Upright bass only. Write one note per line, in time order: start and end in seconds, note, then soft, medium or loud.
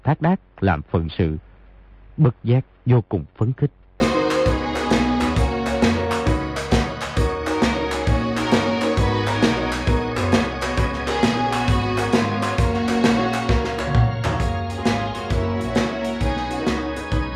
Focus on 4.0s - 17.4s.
4.01 4.39 D#2 medium
4.46 4.84 C#2 loud
4.91 5.16 B1 medium
5.21 5.34 D#2 medium
5.36 5.75 C#2 loud
5.82 6.07 F2 medium
6.11 6.24 D#2 medium
6.27 6.65 C#2 loud
6.72 7.10 D2 medium
7.17 7.55 D#2 loud
7.62 8.00 C#2 medium
8.07 8.45 A#1 medium
8.52 8.91 G1 medium
8.97 9.42 G#1 medium
9.42 9.81 B1 loud
9.88 10.13 A#1 loud
10.17 10.31 F#1 medium
10.33 10.71 C2 medium
10.77 11.16 C#2 loud
11.23 11.62 A#1 medium
11.68 12.06 G#1 loud
12.13 12.52 G#1 medium
12.58 12.97 F#1 loud
13.04 13.42 A#1 medium
13.49 13.87 C#2 medium
13.95 14.33 F1 medium
14.40 14.78 F#1 medium
14.85 15.11 G#1 medium
15.15 15.28 F1 medium
15.30 15.56 F#1 medium
15.60 15.76 A#1 medium
15.76 16.15 C#2 medium
16.21 16.60 B1 medium
16.67 16.92 C#2 medium
16.96 17.10 D#2 medium
17.12 17.35 B1 medium